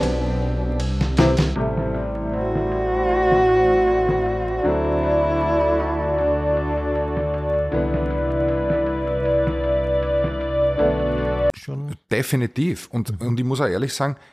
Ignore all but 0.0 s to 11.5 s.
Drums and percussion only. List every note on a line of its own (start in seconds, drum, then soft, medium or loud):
0.03 ride medium
0.80 ride medium
1.01 snare soft
1.17 snare loud
1.17 ride medium
1.37 snare loud
1.37 ride medium
1.56 ride medium
1.78 snare soft
1.94 ride medium
2.15 ride soft
2.33 ride medium
2.55 snare soft
2.72 ride medium
2.92 ride soft
3.10 ride medium
3.32 snare soft
3.49 ride medium
3.87 ride medium
4.09 snare soft
4.26 ride medium
4.65 ride medium
4.85 ride soft
5.03 open hi-hat medium
5.41 ride medium
5.80 ride medium
6.18 ride medium
6.57 ride medium
6.77 ride soft
6.96 ride medium
7.17 snare soft
7.34 ride medium
7.54 ride soft
7.72 ride medium
7.94 snare soft
8.10 ride medium
8.30 ride soft
8.48 ride medium
8.70 snare soft
8.86 ride medium
9.07 ride soft
9.25 ride medium
9.47 snare soft
9.64 ride medium
10.03 ride medium
10.24 snare soft
10.41 ride medium
10.79 ride medium
10.99 ride soft
11.18 open hi-hat medium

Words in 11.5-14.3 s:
schon. Definitiv. Und, und ich muss auch ehrlich sagen,